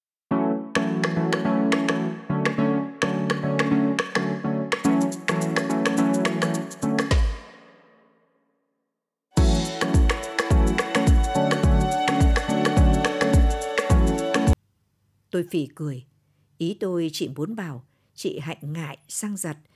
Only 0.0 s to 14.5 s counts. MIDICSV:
0, 0, Header, 1, 4, 480
1, 0, Start_track
1, 0, Key_signature, 3, "major"
1, 0, Tempo, 566038
1, 268, Time_signature, 4, 2, 24, 8
1, 12324, End_track
2, 0, Start_track
2, 0, Title_t, "String section"
2, 0, Program_c, 0, 48
2, 7947, Note_on_c, 0, 64, 75
2, 7948, Note_on_c, 0, 73, 71
2, 7950, Note_on_c, 0, 69, 73
2, 7950, Note_on_c, 0, 78, 88
2, 9611, Note_off_c, 0, 64, 0
2, 9629, Note_on_c, 0, 62, 77
2, 11755, Note_off_c, 0, 78, 0
2, 11767, Note_off_c, 0, 62, 0
2, 11791, Note_on_c, 0, 64, 78
2, 11792, Note_on_c, 0, 78, 84
2, 12324, Note_off_c, 0, 64, 0
2, 12324, Note_off_c, 0, 69, 0
2, 12324, Note_off_c, 0, 73, 0
2, 12324, Note_off_c, 0, 78, 0
2, 12324, End_track
3, 0, Start_track
3, 0, Title_t, "Synth keys"
3, 0, Program_c, 1, 88
3, 261, Note_on_c, 1, 52, 87
3, 262, Note_on_c, 1, 54, 81
3, 264, Note_on_c, 1, 57, 80
3, 266, Note_on_c, 1, 61, 98
3, 435, Note_off_c, 1, 52, 0
3, 436, Note_off_c, 1, 54, 0
3, 437, Note_off_c, 1, 57, 0
3, 437, Note_off_c, 1, 61, 0
3, 642, Note_on_c, 1, 52, 72
3, 644, Note_on_c, 1, 54, 65
3, 645, Note_on_c, 1, 57, 67
3, 647, Note_on_c, 1, 61, 78
3, 961, Note_off_c, 1, 52, 0
3, 962, Note_off_c, 1, 54, 0
3, 963, Note_off_c, 1, 57, 0
3, 964, Note_off_c, 1, 61, 0
3, 985, Note_on_c, 1, 52, 76
3, 987, Note_on_c, 1, 54, 70
3, 989, Note_on_c, 1, 57, 69
3, 990, Note_on_c, 1, 61, 81
3, 1210, Note_off_c, 1, 52, 0
3, 1211, Note_off_c, 1, 54, 0
3, 1212, Note_off_c, 1, 57, 0
3, 1213, Note_off_c, 1, 61, 0
3, 1226, Note_on_c, 1, 52, 84
3, 1227, Note_on_c, 1, 54, 85
3, 1229, Note_on_c, 1, 57, 81
3, 1231, Note_on_c, 1, 61, 97
3, 1573, Note_off_c, 1, 52, 0
3, 1574, Note_off_c, 1, 54, 0
3, 1574, Note_off_c, 1, 57, 0
3, 1575, Note_off_c, 1, 61, 0
3, 1603, Note_on_c, 1, 52, 71
3, 1604, Note_on_c, 1, 54, 62
3, 1606, Note_on_c, 1, 57, 63
3, 1608, Note_on_c, 1, 61, 75
3, 1749, Note_off_c, 1, 52, 0
3, 1750, Note_off_c, 1, 54, 0
3, 1751, Note_off_c, 1, 57, 0
3, 1752, Note_off_c, 1, 61, 0
3, 1945, Note_on_c, 1, 50, 73
3, 1946, Note_on_c, 1, 54, 64
3, 1948, Note_on_c, 1, 57, 64
3, 1950, Note_on_c, 1, 61, 79
3, 2117, Note_off_c, 1, 50, 0
3, 2117, Note_off_c, 1, 54, 0
3, 2118, Note_off_c, 1, 57, 0
3, 2119, Note_off_c, 1, 61, 0
3, 2186, Note_on_c, 1, 50, 88
3, 2187, Note_on_c, 1, 54, 79
3, 2188, Note_on_c, 1, 57, 79
3, 2191, Note_on_c, 1, 61, 101
3, 2357, Note_off_c, 1, 50, 0
3, 2358, Note_off_c, 1, 54, 0
3, 2359, Note_off_c, 1, 57, 0
3, 2360, Note_off_c, 1, 61, 0
3, 2565, Note_on_c, 1, 50, 72
3, 2566, Note_on_c, 1, 54, 62
3, 2569, Note_on_c, 1, 57, 63
3, 2569, Note_on_c, 1, 61, 77
3, 2883, Note_off_c, 1, 50, 0
3, 2883, Note_off_c, 1, 54, 0
3, 2885, Note_off_c, 1, 57, 0
3, 2885, Note_off_c, 1, 61, 0
3, 2908, Note_on_c, 1, 50, 77
3, 2909, Note_on_c, 1, 54, 69
3, 2911, Note_on_c, 1, 57, 72
3, 2912, Note_on_c, 1, 61, 83
3, 3132, Note_off_c, 1, 50, 0
3, 3132, Note_off_c, 1, 54, 0
3, 3133, Note_off_c, 1, 57, 0
3, 3134, Note_off_c, 1, 61, 0
3, 3145, Note_on_c, 1, 50, 86
3, 3146, Note_on_c, 1, 54, 78
3, 3148, Note_on_c, 1, 57, 82
3, 3149, Note_on_c, 1, 61, 95
3, 3317, Note_off_c, 1, 50, 0
3, 3318, Note_off_c, 1, 54, 0
3, 3319, Note_off_c, 1, 57, 0
3, 3319, Note_off_c, 1, 61, 0
3, 3523, Note_on_c, 1, 50, 71
3, 3525, Note_on_c, 1, 54, 63
3, 3525, Note_on_c, 1, 57, 64
3, 3528, Note_on_c, 1, 61, 79
3, 3669, Note_off_c, 1, 50, 0
3, 3670, Note_off_c, 1, 54, 0
3, 3670, Note_off_c, 1, 57, 0
3, 3672, Note_off_c, 1, 61, 0
3, 3765, Note_on_c, 1, 50, 70
3, 3766, Note_on_c, 1, 54, 63
3, 3768, Note_on_c, 1, 57, 67
3, 3769, Note_on_c, 1, 61, 78
3, 3910, Note_off_c, 1, 50, 0
3, 3911, Note_off_c, 1, 54, 0
3, 3911, Note_off_c, 1, 57, 0
3, 3912, Note_off_c, 1, 61, 0
3, 4107, Note_on_c, 1, 52, 88
3, 4110, Note_on_c, 1, 54, 85
3, 4112, Note_on_c, 1, 57, 84
3, 4112, Note_on_c, 1, 61, 102
3, 4278, Note_off_c, 1, 52, 0
3, 4279, Note_off_c, 1, 54, 0
3, 4280, Note_off_c, 1, 57, 0
3, 4281, Note_off_c, 1, 61, 0
3, 4485, Note_on_c, 1, 52, 73
3, 4487, Note_on_c, 1, 54, 67
3, 4488, Note_on_c, 1, 57, 68
3, 4491, Note_on_c, 1, 61, 83
3, 4803, Note_off_c, 1, 52, 0
3, 4804, Note_off_c, 1, 54, 0
3, 4804, Note_off_c, 1, 57, 0
3, 4806, Note_off_c, 1, 61, 0
3, 4828, Note_on_c, 1, 52, 73
3, 4828, Note_on_c, 1, 54, 68
3, 4830, Note_on_c, 1, 57, 69
3, 4831, Note_on_c, 1, 61, 84
3, 5052, Note_off_c, 1, 52, 0
3, 5052, Note_off_c, 1, 54, 0
3, 5053, Note_off_c, 1, 57, 0
3, 5054, Note_off_c, 1, 61, 0
3, 5068, Note_on_c, 1, 52, 91
3, 5070, Note_on_c, 1, 54, 86
3, 5072, Note_on_c, 1, 57, 82
3, 5073, Note_on_c, 1, 61, 103
3, 5414, Note_off_c, 1, 52, 0
3, 5415, Note_off_c, 1, 54, 0
3, 5416, Note_off_c, 1, 57, 0
3, 5416, Note_off_c, 1, 61, 0
3, 5446, Note_on_c, 1, 52, 71
3, 5448, Note_on_c, 1, 54, 64
3, 5448, Note_on_c, 1, 57, 65
3, 5452, Note_on_c, 1, 61, 74
3, 5591, Note_off_c, 1, 52, 0
3, 5591, Note_off_c, 1, 57, 0
3, 5592, Note_off_c, 1, 54, 0
3, 5593, Note_off_c, 1, 61, 0
3, 5787, Note_on_c, 1, 50, 69
3, 5788, Note_on_c, 1, 54, 63
3, 5789, Note_on_c, 1, 57, 65
3, 5791, Note_on_c, 1, 61, 78
3, 5958, Note_off_c, 1, 50, 0
3, 5959, Note_off_c, 1, 54, 0
3, 5959, Note_off_c, 1, 57, 0
3, 5960, Note_off_c, 1, 61, 0
3, 7947, Note_on_c, 1, 52, 90
3, 7948, Note_on_c, 1, 54, 84
3, 7951, Note_on_c, 1, 57, 82
3, 7952, Note_on_c, 1, 61, 101
3, 8118, Note_off_c, 1, 52, 0
3, 8118, Note_off_c, 1, 54, 0
3, 8120, Note_off_c, 1, 57, 0
3, 8120, Note_off_c, 1, 61, 0
3, 8324, Note_on_c, 1, 52, 74
3, 8326, Note_on_c, 1, 54, 68
3, 8329, Note_on_c, 1, 57, 67
3, 8329, Note_on_c, 1, 61, 77
3, 8470, Note_off_c, 1, 52, 0
3, 8470, Note_off_c, 1, 54, 0
3, 8472, Note_off_c, 1, 57, 0
3, 8472, Note_off_c, 1, 61, 0
3, 8906, Note_on_c, 1, 52, 88
3, 8909, Note_on_c, 1, 54, 83
3, 8910, Note_on_c, 1, 57, 85
3, 8912, Note_on_c, 1, 61, 102
3, 9078, Note_off_c, 1, 52, 0
3, 9079, Note_off_c, 1, 54, 0
3, 9080, Note_off_c, 1, 57, 0
3, 9080, Note_off_c, 1, 61, 0
3, 9285, Note_on_c, 1, 52, 68
3, 9287, Note_on_c, 1, 54, 62
3, 9289, Note_on_c, 1, 57, 66
3, 9291, Note_on_c, 1, 61, 76
3, 9430, Note_off_c, 1, 52, 0
3, 9431, Note_off_c, 1, 54, 0
3, 9432, Note_off_c, 1, 57, 0
3, 9433, Note_off_c, 1, 61, 0
3, 9623, Note_on_c, 1, 50, 71
3, 9626, Note_on_c, 1, 54, 69
3, 9627, Note_on_c, 1, 57, 66
3, 9628, Note_on_c, 1, 61, 78
3, 9796, Note_off_c, 1, 50, 0
3, 9798, Note_off_c, 1, 54, 0
3, 9798, Note_off_c, 1, 57, 0
3, 9799, Note_off_c, 1, 61, 0
3, 9863, Note_on_c, 1, 50, 95
3, 9865, Note_on_c, 1, 54, 85
3, 9866, Note_on_c, 1, 57, 84
3, 9869, Note_on_c, 1, 61, 100
3, 10036, Note_off_c, 1, 50, 0
3, 10037, Note_off_c, 1, 54, 0
3, 10037, Note_off_c, 1, 57, 0
3, 10039, Note_off_c, 1, 61, 0
3, 10241, Note_on_c, 1, 50, 73
3, 10243, Note_on_c, 1, 54, 66
3, 10246, Note_on_c, 1, 61, 80
3, 10247, Note_on_c, 1, 57, 67
3, 10388, Note_off_c, 1, 50, 0
3, 10389, Note_off_c, 1, 54, 0
3, 10391, Note_off_c, 1, 57, 0
3, 10391, Note_off_c, 1, 61, 0
3, 10581, Note_on_c, 1, 50, 77
3, 10584, Note_on_c, 1, 54, 73
3, 10586, Note_on_c, 1, 57, 70
3, 10588, Note_on_c, 1, 61, 84
3, 10755, Note_off_c, 1, 50, 0
3, 10757, Note_off_c, 1, 54, 0
3, 10758, Note_off_c, 1, 57, 0
3, 10758, Note_off_c, 1, 61, 0
3, 10823, Note_on_c, 1, 50, 93
3, 10824, Note_on_c, 1, 54, 87
3, 10826, Note_on_c, 1, 57, 85
3, 10827, Note_on_c, 1, 61, 99
3, 10996, Note_off_c, 1, 50, 0
3, 10997, Note_off_c, 1, 54, 0
3, 10997, Note_off_c, 1, 57, 0
3, 10998, Note_off_c, 1, 61, 0
3, 11200, Note_on_c, 1, 50, 70
3, 11202, Note_on_c, 1, 54, 66
3, 11204, Note_on_c, 1, 57, 64
3, 11206, Note_on_c, 1, 61, 78
3, 11348, Note_off_c, 1, 50, 0
3, 11349, Note_off_c, 1, 54, 0
3, 11349, Note_off_c, 1, 57, 0
3, 11351, Note_off_c, 1, 61, 0
3, 11783, Note_on_c, 1, 52, 93
3, 11785, Note_on_c, 1, 54, 85
3, 11787, Note_on_c, 1, 57, 87
3, 11788, Note_on_c, 1, 61, 105
3, 11956, Note_off_c, 1, 52, 0
3, 11957, Note_off_c, 1, 54, 0
3, 11958, Note_off_c, 1, 57, 0
3, 11958, Note_off_c, 1, 61, 0
3, 12163, Note_on_c, 1, 52, 72
3, 12167, Note_on_c, 1, 54, 65
3, 12167, Note_on_c, 1, 57, 67
3, 12168, Note_on_c, 1, 61, 79
3, 12309, Note_off_c, 1, 52, 0
3, 12311, Note_off_c, 1, 54, 0
3, 12311, Note_off_c, 1, 57, 0
3, 12312, Note_off_c, 1, 61, 0
3, 12324, End_track
4, 0, Start_track
4, 0, Title_t, "Drums"
4, 639, Note_on_c, 9, 26, 77
4, 646, Note_on_c, 9, 37, 95
4, 724, Note_off_c, 9, 26, 0
4, 731, Note_off_c, 9, 37, 0
4, 878, Note_on_c, 9, 26, 64
4, 886, Note_on_c, 9, 37, 83
4, 963, Note_off_c, 9, 26, 0
4, 970, Note_off_c, 9, 37, 0
4, 1124, Note_on_c, 9, 26, 74
4, 1131, Note_on_c, 9, 37, 89
4, 1209, Note_off_c, 9, 26, 0
4, 1216, Note_off_c, 9, 37, 0
4, 1459, Note_on_c, 9, 26, 72
4, 1467, Note_on_c, 9, 37, 91
4, 1544, Note_off_c, 9, 26, 0
4, 1551, Note_off_c, 9, 37, 0
4, 1599, Note_on_c, 9, 26, 68
4, 1606, Note_on_c, 9, 37, 92
4, 1684, Note_off_c, 9, 26, 0
4, 1691, Note_off_c, 9, 37, 0
4, 2081, Note_on_c, 9, 26, 68
4, 2089, Note_on_c, 9, 37, 87
4, 2166, Note_off_c, 9, 26, 0
4, 2173, Note_off_c, 9, 37, 0
4, 2559, Note_on_c, 9, 26, 74
4, 2566, Note_on_c, 9, 37, 91
4, 2644, Note_off_c, 9, 26, 0
4, 2651, Note_off_c, 9, 37, 0
4, 2797, Note_on_c, 9, 26, 64
4, 2804, Note_on_c, 9, 37, 81
4, 2882, Note_off_c, 9, 26, 0
4, 2889, Note_off_c, 9, 37, 0
4, 3046, Note_on_c, 9, 26, 76
4, 3053, Note_on_c, 9, 37, 96
4, 3131, Note_off_c, 9, 26, 0
4, 3138, Note_off_c, 9, 37, 0
4, 3381, Note_on_c, 9, 26, 75
4, 3388, Note_on_c, 9, 37, 91
4, 3466, Note_off_c, 9, 26, 0
4, 3473, Note_off_c, 9, 37, 0
4, 3522, Note_on_c, 9, 26, 74
4, 3529, Note_on_c, 9, 37, 90
4, 3607, Note_off_c, 9, 26, 0
4, 3614, Note_off_c, 9, 37, 0
4, 4003, Note_on_c, 9, 26, 67
4, 4010, Note_on_c, 9, 37, 86
4, 4087, Note_off_c, 9, 26, 0
4, 4094, Note_off_c, 9, 37, 0
4, 4108, Note_on_c, 9, 82, 84
4, 4193, Note_off_c, 9, 82, 0
4, 4248, Note_on_c, 9, 82, 45
4, 4333, Note_off_c, 9, 82, 0
4, 4343, Note_on_c, 9, 82, 54
4, 4428, Note_off_c, 9, 82, 0
4, 4480, Note_on_c, 9, 26, 77
4, 4485, Note_on_c, 9, 82, 51
4, 4487, Note_on_c, 9, 37, 97
4, 4565, Note_off_c, 9, 26, 0
4, 4570, Note_off_c, 9, 82, 0
4, 4572, Note_off_c, 9, 37, 0
4, 4592, Note_on_c, 9, 82, 74
4, 4677, Note_off_c, 9, 82, 0
4, 4719, Note_on_c, 9, 26, 66
4, 4726, Note_on_c, 9, 37, 84
4, 4730, Note_on_c, 9, 82, 45
4, 4803, Note_off_c, 9, 26, 0
4, 4811, Note_off_c, 9, 37, 0
4, 4815, Note_off_c, 9, 82, 0
4, 4834, Note_on_c, 9, 82, 45
4, 4919, Note_off_c, 9, 82, 0
4, 4965, Note_on_c, 9, 26, 75
4, 4969, Note_on_c, 9, 82, 48
4, 4973, Note_on_c, 9, 37, 93
4, 5050, Note_off_c, 9, 26, 0
4, 5054, Note_off_c, 9, 82, 0
4, 5057, Note_off_c, 9, 37, 0
4, 5065, Note_on_c, 9, 82, 69
4, 5150, Note_off_c, 9, 82, 0
4, 5205, Note_on_c, 9, 82, 53
4, 5290, Note_off_c, 9, 82, 0
4, 5301, Note_on_c, 9, 26, 74
4, 5308, Note_on_c, 9, 37, 94
4, 5311, Note_on_c, 9, 82, 49
4, 5386, Note_off_c, 9, 26, 0
4, 5393, Note_off_c, 9, 37, 0
4, 5396, Note_off_c, 9, 82, 0
4, 5442, Note_on_c, 9, 26, 70
4, 5448, Note_on_c, 9, 82, 56
4, 5449, Note_on_c, 9, 37, 92
4, 5527, Note_off_c, 9, 26, 0
4, 5533, Note_off_c, 9, 82, 0
4, 5534, Note_off_c, 9, 37, 0
4, 5549, Note_on_c, 9, 82, 83
4, 5634, Note_off_c, 9, 82, 0
4, 5690, Note_on_c, 9, 82, 40
4, 5775, Note_off_c, 9, 82, 0
4, 5784, Note_on_c, 9, 82, 48
4, 5869, Note_off_c, 9, 82, 0
4, 5924, Note_on_c, 9, 26, 67
4, 5931, Note_on_c, 9, 37, 85
4, 5933, Note_on_c, 9, 82, 46
4, 6009, Note_off_c, 9, 26, 0
4, 6016, Note_off_c, 9, 37, 0
4, 6018, Note_off_c, 9, 82, 0
4, 6028, Note_on_c, 9, 36, 101
4, 6029, Note_on_c, 9, 38, 85
4, 6113, Note_off_c, 9, 36, 0
4, 6114, Note_off_c, 9, 38, 0
4, 7948, Note_on_c, 9, 36, 106
4, 7948, Note_on_c, 9, 49, 87
4, 7948, Note_on_c, 9, 82, 81
4, 8033, Note_off_c, 9, 36, 0
4, 8033, Note_off_c, 9, 49, 0
4, 8033, Note_off_c, 9, 82, 0
4, 8091, Note_on_c, 9, 82, 45
4, 8176, Note_off_c, 9, 82, 0
4, 8185, Note_on_c, 9, 82, 55
4, 8270, Note_off_c, 9, 82, 0
4, 8322, Note_on_c, 9, 26, 79
4, 8326, Note_on_c, 9, 82, 55
4, 8329, Note_on_c, 9, 37, 98
4, 8406, Note_off_c, 9, 26, 0
4, 8411, Note_off_c, 9, 82, 0
4, 8414, Note_off_c, 9, 37, 0
4, 8430, Note_on_c, 9, 36, 91
4, 8433, Note_on_c, 9, 82, 75
4, 8515, Note_off_c, 9, 36, 0
4, 8518, Note_off_c, 9, 82, 0
4, 8561, Note_on_c, 9, 26, 70
4, 8568, Note_on_c, 9, 37, 84
4, 8572, Note_on_c, 9, 82, 45
4, 8646, Note_off_c, 9, 26, 0
4, 8653, Note_off_c, 9, 37, 0
4, 8657, Note_off_c, 9, 82, 0
4, 8676, Note_on_c, 9, 82, 47
4, 8760, Note_off_c, 9, 82, 0
4, 8807, Note_on_c, 9, 26, 73
4, 8811, Note_on_c, 9, 82, 51
4, 8814, Note_on_c, 9, 37, 94
4, 8892, Note_off_c, 9, 26, 0
4, 8896, Note_off_c, 9, 82, 0
4, 8899, Note_off_c, 9, 37, 0
4, 8908, Note_on_c, 9, 36, 112
4, 8910, Note_on_c, 9, 82, 71
4, 8993, Note_off_c, 9, 36, 0
4, 8995, Note_off_c, 9, 82, 0
4, 9049, Note_on_c, 9, 82, 53
4, 9134, Note_off_c, 9, 82, 0
4, 9144, Note_on_c, 9, 26, 73
4, 9152, Note_on_c, 9, 37, 95
4, 9155, Note_on_c, 9, 82, 49
4, 9229, Note_off_c, 9, 26, 0
4, 9236, Note_off_c, 9, 37, 0
4, 9240, Note_off_c, 9, 82, 0
4, 9283, Note_on_c, 9, 26, 75
4, 9289, Note_on_c, 9, 82, 57
4, 9290, Note_on_c, 9, 37, 95
4, 9367, Note_off_c, 9, 26, 0
4, 9374, Note_off_c, 9, 82, 0
4, 9375, Note_off_c, 9, 37, 0
4, 9388, Note_on_c, 9, 36, 95
4, 9389, Note_on_c, 9, 82, 85
4, 9472, Note_off_c, 9, 36, 0
4, 9474, Note_off_c, 9, 82, 0
4, 9529, Note_on_c, 9, 82, 41
4, 9614, Note_off_c, 9, 82, 0
4, 9624, Note_on_c, 9, 82, 48
4, 9709, Note_off_c, 9, 82, 0
4, 9762, Note_on_c, 9, 26, 68
4, 9769, Note_on_c, 9, 37, 88
4, 9771, Note_on_c, 9, 82, 47
4, 9847, Note_off_c, 9, 26, 0
4, 9854, Note_off_c, 9, 37, 0
4, 9856, Note_off_c, 9, 82, 0
4, 9867, Note_on_c, 9, 36, 108
4, 9867, Note_on_c, 9, 82, 78
4, 9952, Note_off_c, 9, 36, 0
4, 9952, Note_off_c, 9, 82, 0
4, 10010, Note_on_c, 9, 82, 45
4, 10095, Note_off_c, 9, 82, 0
4, 10104, Note_on_c, 9, 82, 56
4, 10189, Note_off_c, 9, 82, 0
4, 10241, Note_on_c, 9, 26, 79
4, 10246, Note_on_c, 9, 82, 54
4, 10248, Note_on_c, 9, 37, 97
4, 10326, Note_off_c, 9, 26, 0
4, 10331, Note_off_c, 9, 82, 0
4, 10333, Note_off_c, 9, 37, 0
4, 10350, Note_on_c, 9, 36, 91
4, 10353, Note_on_c, 9, 82, 78
4, 10435, Note_off_c, 9, 36, 0
4, 10438, Note_off_c, 9, 82, 0
4, 10481, Note_on_c, 9, 26, 67
4, 10488, Note_on_c, 9, 37, 86
4, 10492, Note_on_c, 9, 82, 46
4, 10566, Note_off_c, 9, 26, 0
4, 10573, Note_off_c, 9, 37, 0
4, 10577, Note_off_c, 9, 82, 0
4, 10596, Note_on_c, 9, 82, 46
4, 10681, Note_off_c, 9, 82, 0
4, 10728, Note_on_c, 9, 26, 75
4, 10732, Note_on_c, 9, 82, 50
4, 10736, Note_on_c, 9, 37, 93
4, 10813, Note_off_c, 9, 26, 0
4, 10817, Note_off_c, 9, 82, 0
4, 10820, Note_off_c, 9, 37, 0
4, 10828, Note_on_c, 9, 36, 114
4, 10830, Note_on_c, 9, 82, 71
4, 10912, Note_off_c, 9, 36, 0
4, 10915, Note_off_c, 9, 82, 0
4, 10969, Note_on_c, 9, 82, 57
4, 11054, Note_off_c, 9, 82, 0
4, 11063, Note_on_c, 9, 26, 78
4, 11070, Note_on_c, 9, 37, 92
4, 11073, Note_on_c, 9, 82, 49
4, 11147, Note_off_c, 9, 26, 0
4, 11155, Note_off_c, 9, 37, 0
4, 11158, Note_off_c, 9, 82, 0
4, 11202, Note_on_c, 9, 26, 70
4, 11208, Note_on_c, 9, 82, 58
4, 11209, Note_on_c, 9, 37, 95
4, 11287, Note_off_c, 9, 26, 0
4, 11293, Note_off_c, 9, 82, 0
4, 11294, Note_off_c, 9, 37, 0
4, 11309, Note_on_c, 9, 36, 96
4, 11310, Note_on_c, 9, 82, 88
4, 11393, Note_off_c, 9, 36, 0
4, 11395, Note_off_c, 9, 82, 0
4, 11451, Note_on_c, 9, 82, 40
4, 11536, Note_off_c, 9, 82, 0
4, 11545, Note_on_c, 9, 82, 49
4, 11630, Note_off_c, 9, 82, 0
4, 11683, Note_on_c, 9, 26, 70
4, 11690, Note_on_c, 9, 37, 87
4, 11692, Note_on_c, 9, 82, 47
4, 11767, Note_off_c, 9, 26, 0
4, 11774, Note_off_c, 9, 37, 0
4, 11777, Note_off_c, 9, 82, 0
4, 11789, Note_on_c, 9, 36, 104
4, 11789, Note_on_c, 9, 82, 84
4, 11873, Note_off_c, 9, 36, 0
4, 11874, Note_off_c, 9, 82, 0
4, 11932, Note_on_c, 9, 82, 46
4, 12016, Note_off_c, 9, 82, 0
4, 12025, Note_on_c, 9, 82, 57
4, 12110, Note_off_c, 9, 82, 0
4, 12163, Note_on_c, 9, 26, 76
4, 12168, Note_on_c, 9, 82, 54
4, 12170, Note_on_c, 9, 37, 97
4, 12248, Note_off_c, 9, 26, 0
4, 12253, Note_off_c, 9, 82, 0
4, 12255, Note_off_c, 9, 37, 0
4, 12271, Note_on_c, 9, 36, 86
4, 12274, Note_on_c, 9, 82, 73
4, 12324, Note_off_c, 9, 36, 0
4, 12324, Note_off_c, 9, 82, 0
4, 12324, End_track
0, 0, End_of_file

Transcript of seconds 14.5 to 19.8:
Tôi phỉ cười. Ý tôi chỉ muốn bảo chị Hạnh ngại sang giặt